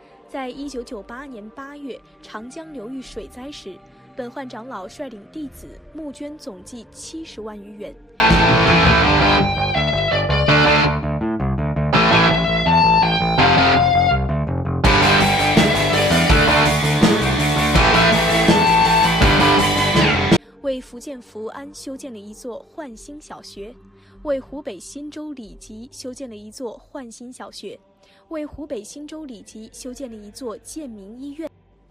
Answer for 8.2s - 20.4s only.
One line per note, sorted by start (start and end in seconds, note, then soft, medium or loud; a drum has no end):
8.20 8.48 A5 medium
8.30 8.47 A1 medium
8.30 8.65 A2 medium
8.30 8.65 E3 loud
8.30 8.66 A3 loud
8.30 kick loud
8.30 snare medium
8.48 8.65 A1 medium
8.48 high tom medium
8.66 8.83 A1 medium
8.66 8.82 A2 medium
8.66 8.82 E3 medium
8.66 8.83 A3 loud
8.66 mid tom medium
8.83 9.01 A1 loud
8.83 9.01 A2 medium
8.83 9.01 E3 loud
8.83 9.02 A3 loud
8.83 floor tom medium
9.02 9.16 G1 medium
9.02 9.17 G2 loud
9.02 9.18 D3 loud
9.02 9.18 G3 loud
9.20 9.34 G1 medium
9.20 9.35 G2 medium
9.20 9.36 D3 loud
9.20 9.36 G3 medium
9.20 9.72 G5 loud
9.39 9.52 G1 medium
9.57 9.70 G1 medium
9.75 9.88 D2 medium
9.75 10.12 E5 medium
9.93 10.06 G1 medium
10.11 10.24 G1 medium
10.11 10.17 D5 medium
10.29 10.42 C#2 medium
10.29 10.64 D5 medium
10.48 10.61 D2 medium
10.48 10.63 D3 medium
10.48 10.63 A3 medium
10.48 10.64 D4 loud
10.66 10.79 D2 medium
10.66 10.81 D3 medium
10.66 10.82 A3 medium
10.66 10.82 D4 loud
10.84 10.97 D2 loud
11.03 11.16 D2 medium
11.21 11.34 A2 medium
11.40 11.52 C2 medium
11.58 11.71 D2 medium
11.76 11.89 D2 medium
11.94 12.07 A1 medium
11.94 12.09 A2 medium
11.94 12.09 E3 loud
11.94 12.09 A3 loud
12.11 12.25 A1 loud
12.11 12.26 A2 medium
12.11 12.27 E3 medium
12.11 12.27 A3 medium
12.11 12.68 E5 medium
12.30 12.43 A1 loud
12.48 12.61 A1 medium
12.66 12.79 E2 medium
12.66 13.03 A5 medium
12.83 12.97 A1 medium
13.02 13.15 A1 medium
13.02 13.37 G5 medium
13.20 13.33 A1 medium
13.38 13.51 F1 loud
13.38 13.54 F2 medium
13.38 13.54 C3 loud
13.38 13.54 F3 medium
13.38 14.08 F5 medium
13.57 13.70 F1 medium
13.57 13.72 F2 medium
13.57 13.72 C3 loud
13.57 13.72 F3 loud
13.75 13.88 F1 medium
13.94 14.06 F1 medium
14.11 14.24 C2 medium
14.29 14.42 D2 medium
14.47 14.60 F1 medium
14.65 14.78 F1 medium
14.84 14.97 G1 loud
14.84 15.02 G2 medium
14.84 15.02 D3 loud
14.84 15.02 G3 loud
14.84 kick loud
14.84 crash medium
15.00 15.14 G1 medium
15.00 15.18 G2 medium
15.00 15.19 D3 medium
15.00 15.20 G3 medium
15.00 15.59 G5 loud
15.00 open hi-hat medium
15.20 15.33 G1 medium
15.20 15.37 G2 medium
15.20 15.38 D3 medium
15.20 15.38 G3 loud
15.20 open hi-hat medium
15.38 15.51 G1 medium
15.38 15.55 G2 medium
15.38 15.56 D3 medium
15.38 15.56 G3 medium
15.38 open hi-hat medium
15.56 15.69 D2 medium
15.56 15.72 G2 loud
15.56 15.73 D3 medium
15.56 15.73 G3 loud
15.56 15.91 E5 loud
15.56 snare loud
15.56 open hi-hat medium
15.74 15.87 G1 loud
15.74 15.92 G2 medium
15.74 15.93 D3 medium
15.74 15.94 G3 medium
15.74 open hi-hat medium
15.92 16.05 G1 medium
15.92 16.09 G2 medium
15.92 16.11 D3 medium
15.92 16.12 G3 loud
15.92 16.11 D5 medium
15.92 open hi-hat medium
16.10 16.24 E2 medium
16.10 16.28 G2 medium
16.10 16.29 D3 medium
16.10 16.29 G3 medium
16.10 16.46 D5 medium
16.10 open hi-hat medium
16.29 16.42 D2 medium
16.29 16.46 D3 medium
16.29 16.48 A3 loud
16.29 16.47 D4 loud
16.29 kick loud
16.29 open hi-hat medium
16.47 16.60 D2 medium
16.47 16.65 D3 medium
16.47 16.66 A3 medium
16.47 16.66 D4 loud
16.47 open hi-hat medium
16.65 16.78 D2 medium
16.65 16.82 D3 loud
16.65 16.83 A3 medium
16.65 16.83 D4 loud
16.65 open hi-hat medium
16.83 16.96 D2 medium
16.83 17.01 D3 medium
16.83 17.02 A3 medium
16.83 17.03 D4 medium
16.83 open hi-hat medium
17.01 17.15 A2 medium
17.01 17.19 D3 medium
17.01 17.20 A3 loud
17.01 17.21 D4 loud
17.01 snare loud
17.01 open hi-hat medium
17.20 17.33 C2 medium
17.20 17.37 D3 medium
17.20 17.37 A3 medium
17.20 17.38 D4 medium
17.20 open hi-hat medium
17.38 17.51 D2 medium
17.38 17.56 D3 medium
17.38 17.57 A3 medium
17.38 17.57 D4 loud
17.38 open hi-hat medium
17.56 17.77 D2 medium
17.56 17.74 D3 medium
17.56 17.75 A3 medium
17.56 17.75 D4 loud
17.56 open hi-hat medium
17.75 17.88 A1 medium
17.75 17.92 A2 medium
17.75 17.93 E3 medium
17.75 17.93 A3 loud
17.75 kick loud
17.75 crash loud
17.92 18.06 A1 medium
17.92 18.11 A2 medium
17.92 18.11 E3 loud
17.92 18.12 A3 medium
17.92 18.51 E5 medium
17.92 open hi-hat medium
18.11 18.24 A1 medium
18.11 18.30 A2 loud
18.11 18.30 E3 loud
18.11 18.30 A3 loud
18.11 open hi-hat medium
18.30 18.43 A1 medium
18.30 18.48 A2 medium
18.30 18.48 E3 loud
18.30 18.49 A3 loud
18.30 open hi-hat medium
18.48 18.61 E2 medium
18.48 18.66 A2 loud
18.48 18.67 E3 medium
18.48 18.67 A3 loud
18.48 18.85 A5 medium
18.48 snare loud
18.48 open hi-hat medium
18.67 18.80 A1 medium
18.67 18.84 A2 medium
18.67 18.84 E3 medium
18.67 18.85 A3 medium
18.67 open hi-hat medium
18.85 18.98 A1 medium
18.85 19.01 A2 medium
18.85 19.02 E3 medium
18.85 19.02 A3 loud
18.85 19.03 A5 medium
18.85 open hi-hat medium
19.02 19.16 A1 medium
19.02 19.20 A2 medium
19.02 19.20 E3 medium
19.02 19.20 A3 loud
19.02 20.09 B5 medium
19.02 open hi-hat medium
19.22 19.35 G1 loud
19.22 19.39 G2 medium
19.22 19.40 D3 medium
19.22 19.40 G3 loud
19.22 kick loud
19.22 open hi-hat medium
19.40 19.52 G1 medium
19.40 19.57 G2 medium
19.40 19.58 D3 medium
19.40 19.59 G3 medium
19.40 open hi-hat medium
19.58 19.71 G1 medium
19.58 19.75 G2 medium
19.58 19.76 D3 medium
19.58 19.77 G3 loud
19.58 open hi-hat medium
19.75 19.88 G1 medium
19.75 19.93 G2 medium
19.75 19.94 D3 medium
19.75 19.95 G3 medium
19.75 open hi-hat medium
19.94 20.07 D2 medium
19.94 20.11 G2 medium
19.94 20.12 D3 medium
19.94 20.13 G3 loud
19.94 snare medium
20.13 20.26 F1 medium
20.13 20.30 G2 medium
20.13 20.31 D3 medium
20.13 20.31 G3 medium
20.31 20.37 G1 medium
20.31 20.37 G2 medium
20.31 20.37 D3 medium
20.31 20.37 G3 loud
20.31 snare medium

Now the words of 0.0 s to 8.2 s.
在一九九八年八月长江流域水灾时，本焕长老率领弟子募捐总计七十万余元，